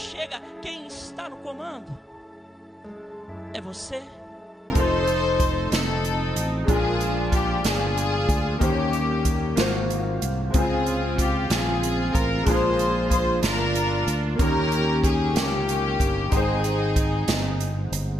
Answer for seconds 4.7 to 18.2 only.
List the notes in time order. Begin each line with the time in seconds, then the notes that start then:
Already playing: F3 C4 D#4
4.72 F1 A3 D#4, kick, closed hi-hat
4.76 A3 D#4 F4 A4 C5
5.07 closed hi-hat
5.40 kick, closed hi-hat
5.72 F1 C4 D#4 A4, snare, closed hi-hat
6.05 closed hi-hat
6.36 A1, closed hi-hat
6.64 A#2 G#3 D4
6.68 A#1 G#3 A#3 D4 F4 G#4 A#4, kick, closed hi-hat
7.01 closed hi-hat
7.32 G4, kick, closed hi-hat
7.64 G1 D4 F4 G#4, snare, closed hi-hat
7.97 closed hi-hat
8.29 D2, kick, closed hi-hat
8.59 D#2 D#3 G3 A#3 C#4 D#4 G4 C5, kick, closed hi-hat
8.69 C#5
8.93 closed hi-hat
9.25 kick, closed hi-hat
9.56 G#1 G#2 F#3 A#3 C4 F4 F#4 F5, snare, closed hi-hat
9.60 C5
9.90 closed hi-hat
10.22 C2, closed hi-hat
10.50 C#3 G#3 C4 F4, closed hi-hat
10.54 C#2 C4 F4 G#4 C5, kick
10.86 closed hi-hat
11.18 G4, kick, closed hi-hat
11.50 A#1 C4 F4 G#4, snare, closed hi-hat
11.83 closed hi-hat
12.14 A1 A#4, kick, closed hi-hat
12.43 A#2 G#3 D4, closed hi-hat
12.47 A#1 A#3 F4 G#4 A#4 C5, kick
12.79 closed hi-hat
13.11 C5, kick, closed hi-hat
13.42 G1 D4 F4 A#4, snare, closed hi-hat
13.75 closed hi-hat
14.07 D2, closed hi-hat
14.35 D#3 A#3 C#4 G4, kick, closed hi-hat
14.39 D#2 C#4 D#4 A#4
14.72 closed hi-hat
15.04 G#4, kick, closed hi-hat
15.35 C#2 A#3 C#4 G4, snare, closed hi-hat
15.69 closed hi-hat
16.00 G1, kick, closed hi-hat
16.29 G#1 G#2 G#3 C4 D#4, kick, closed hi-hat
16.33 C4 D#4 G#4 C5 G5
16.64 closed hi-hat
16.96 kick, closed hi-hat
17.28 G1, snare, closed hi-hat
17.60 closed hi-hat
17.92 G1, closed hi-hat